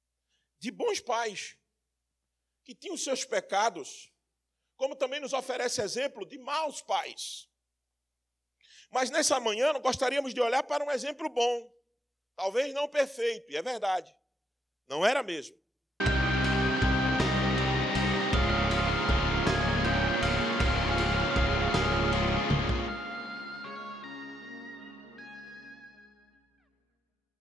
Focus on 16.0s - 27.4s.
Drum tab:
RD |x-x-x-x-x-x-|x-x-x-x-x-x-|x-x-x-x-x---|------------|
SD |------o-----|------o-----|------o-----|------------|
T1 |------------|------------|----------o-|------------|
BD |o---o-------|o---o-------|o---o------o|------------|

RD |------------|
SD |------------|
T1 |------------|
BD |------------|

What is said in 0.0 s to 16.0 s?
de bons pais que tinham seus pecados, como também nos oferece exemplo de maus pais. Mas nessa manhã nós gostaríamos de olhar para um exemplo bom, talvez não perfeito, e é verdade, não era mesmo,